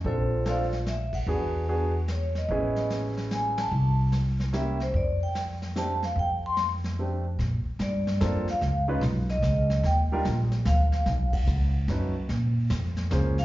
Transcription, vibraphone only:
X:1
M:3/4
L:1/8
Q:"Swing" 1/4=147
K:Bblyd
V:1 name="Vibraphone"
[CFAc]2 [Fcdf] z e _g- | _g2 z2 _d _e- | _e2 z2 ^g a- | a2 z2 e c |
d g z2 a f | g c' z4 | z2 d3 f- | f z2 _e3 |
g2 z2 f2- | f ^f2 z3 | z4 z f |]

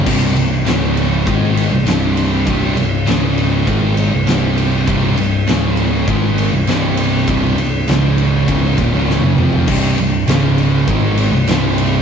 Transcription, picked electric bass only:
X:1
M:4/4
L:1/16
Q:1/4=100
K:Cm
V:1 name="Picked electric bass" clef=bass
C,,,2 C,,,2 _D,,,4 A,,,3 C,,, C,,,4 | C,,,2 C,,,2 _D,,,4 A,,,3 C,,, C,,,4 | C,,,2 C,,,2 _D,,,4 A,,,3 C,,, C,,,4 | C,,,2 C,,,2 _D,,,4 D,,,2 E,,, D,,,2 ^F,,, =F,,,2 |
C,,,2 C,,,2 _D,,,4 A,,,3 C,,, C,,,4 |]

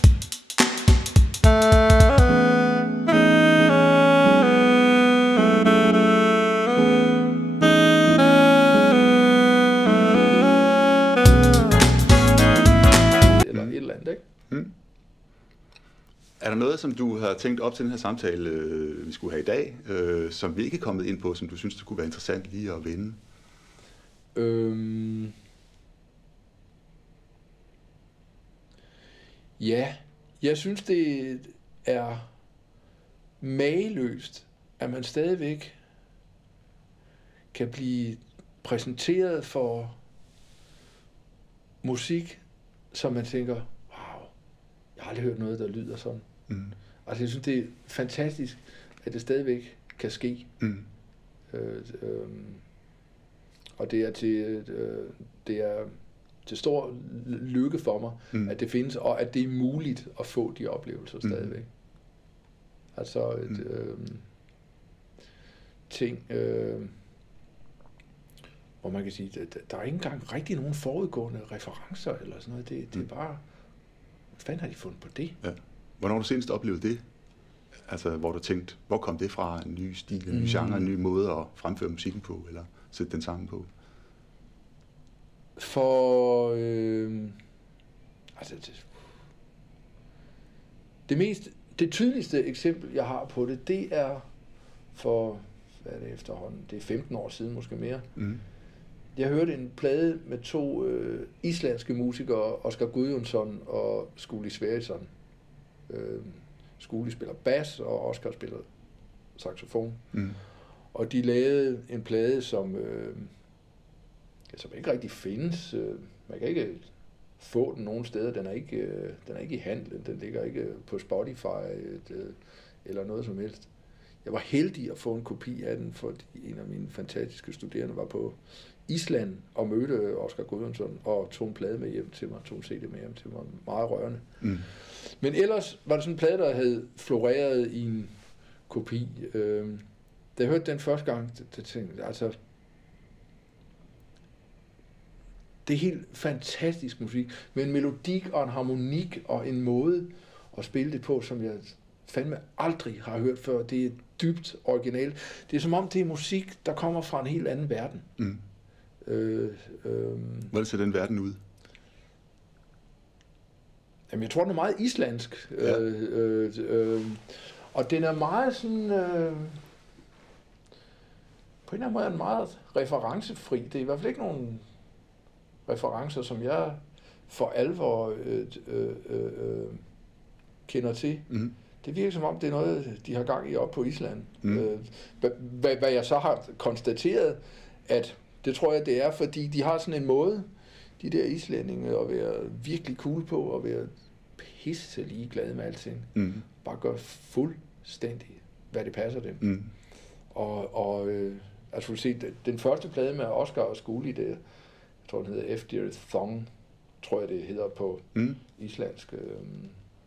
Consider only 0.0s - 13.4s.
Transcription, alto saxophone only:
X:1
M:4/4
L:1/16
Q:"Swing 16ths" 1/4=107
K:Alyd
V:1 name="Alto saxophone"
z8 z2 A,4- A,/2 C/2 B,- | B,4 z3/2 E/2 D4 C4- C B,- | B,6 A,2 A,2 A,4- A, B,- | B,4 z2 D4 C4- C B,- |
B,6 A,2 B,2 C4- C B,- | B,4 z2 C2 D2 E4- E z |]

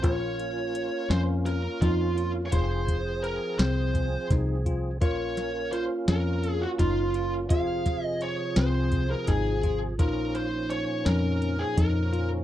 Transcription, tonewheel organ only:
X:1
M:7/8
L:1/8
Q:1/4=84
K:Bbm
V:1 name="Tonewheel organ"
[B,DF]6- [B,DF] | [F,CA]6- [F,CA] | [B,DF]6- [B,DF] | [C,F,A]6- [C,F,A] |
[B,,F,D]6- [B,,F,D] |]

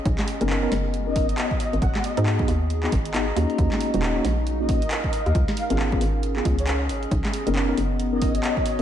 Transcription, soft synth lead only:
X:1
M:4/4
L:1/16
Q:"Swing 16ths" 1/4=136
K:Blyd
V:1 name="Soft synth lead"
z8 z d4- d d2 | f2 d3 z8 z3 | z8 z d4- d d2 | z2 e e z6 z c c z3 |
z8 z d4- d d2 |]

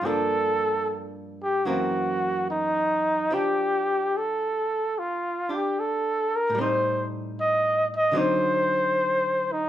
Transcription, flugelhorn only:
X:1
M:4/4
L:1/8
Q:"Swing" 1/4=74
K:F
V:1 name="Flugelhorn"
A2 z G _G2 _E2 | G2 A2 F G A B | c z _e e c3 _E |]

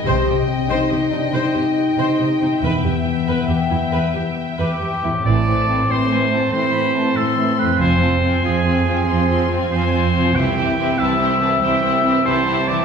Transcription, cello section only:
X:1
M:12/8
L:1/8
Q:3/8=94
K:Em
V:1 name="Cello section" clef=bass
C, C, z C, C, C, C, C, z C, C, C, | E,, E,, z E,, E,, E,, E,, E,, z E,, E,, E,, | [K:Am] A,,3 A,,3 A,,3 A,,3 | F,,3 F,,3 F,,3 F,,3 |
C,,3 C,,3 C,,3 C,,3 |]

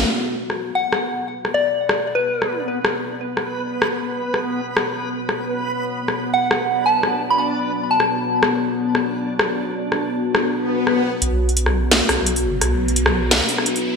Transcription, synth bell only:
X:1
M:4/4
L:1/16
Q:"Swing 16ths" 1/4=172
K:Bm
V:1 name="Synth bell"
z8 f4 z4 | z d2 z4 z B4 z4 | z16 | z16 |
z8 f4 z2 a2 | z3 b b z4 z a6 | z16 | z16 |
z16 | z16 |]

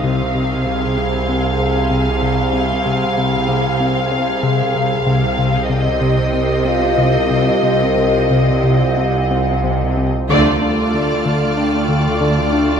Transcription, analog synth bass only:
X:1
M:4/4
L:1/8
Q:1/4=94
K:Cm
V:1 name="Analog synth bass" clef=bass
C, C, C, C, C C C, C, | C, C, C, C, C C C, C, | C, C, C, C, C C C, C, | C, C, C, C, C C C, C, |
[K:Dphr] D, D D, D, D D, D, D |]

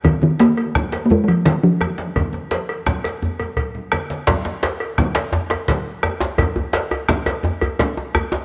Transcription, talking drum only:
X:1
M:12/8
L:1/16
Q:3/8=114
K:Bbdor
V:1 name="Talking drum" clef=bass
E,2 E,2 B,6- B,3/2 B,/2 A,3/2 A,/2 F,2 E,2 F,4- F,/2 z3/2 | z24 | z24 | z24 |]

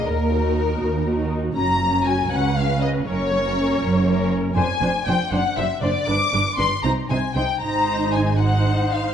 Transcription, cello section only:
X:1
M:6/8
L:1/8
Q:3/8=79
K:Gb
V:1 name="Cello section" clef=bass
E,,3 E,,3 | G,,3 D,,3 | G,,3 G,,3 | [K:Ablyd] F,, F,, F,, ^F,, F,, F,, |
G,, G,, G,, C, C, C, | A,,6 |]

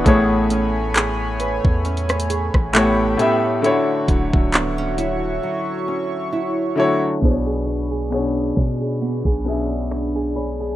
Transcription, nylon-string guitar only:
X:1
M:4/4
L:1/16
Q:"Swing 16ths" 1/4=67
K:Bdor
V:1 name="Nylon-string guitar"
A,2 C2 G2 B2 C2 G2 A,2 C2 | D,2 F,2 B, C E2 F,2 C2 E2 F,2 | B, G c G c G c G B, G c G c G c G |]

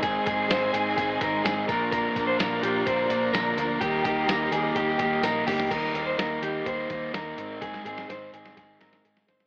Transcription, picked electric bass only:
X:1
M:4/4
L:1/8
Q:1/4=126
K:Eb
V:1 name="Picked electric bass" clef=bass
A,,, A,,, A,,, A,,, A,,, A,,, A,,, B,,,- | B,,, B,,, B,,, B,,, B,,, B,,, B,,, D,, | E,, E,, E,, E,, E,, E,, B,,, D,, | E,, E,, E,, E,, E,, E,, E,, A,,,- |
A,,, A,,, A,,, A,,, A,,, A,,, A,,, G,,, |]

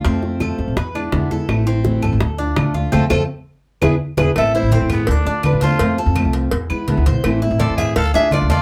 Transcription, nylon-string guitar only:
X:1
M:4/4
L:1/8
Q:1/4=167
K:Ephr
V:1 name="Nylon-string guitar"
z8 | z8 | z8 | [K:Am] e c A ^G A2 B c- |
c z6 z | z2 d e f e d d |]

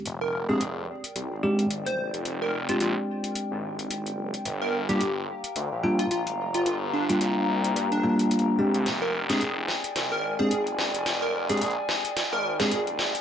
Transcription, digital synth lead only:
X:1
M:4/4
L:1/16
Q:"Swing 16ths" 1/4=109
K:Fdor
V:1 name="Digital synth lead"
z B2 A2 z8 c2 z | z B2 F F z8 z3 | z B2 G2 z6 F F z2 F | F z D2 z4 z D6 z |
z B2 A2 z4 B2 A2 z3 | z B2 A2 z4 B2 A2 z3 |]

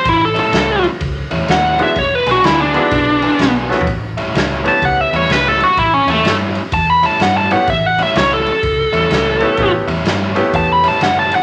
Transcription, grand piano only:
X:1
M:4/4
L:1/8
Q:"Swing" 1/4=126
K:Amix
V:1 name="Grand piano"
z6 z [^G,B,DEF] | z3 [^G,B,DEF]3 z [A,B,CEF] | z3 [A,B,CEG]3 z2 | z6 z [A,B,CEG] |
z6 z [A,B,CEG] | [A,B,CEG] z2 [A,B,CEG]3 z2 |]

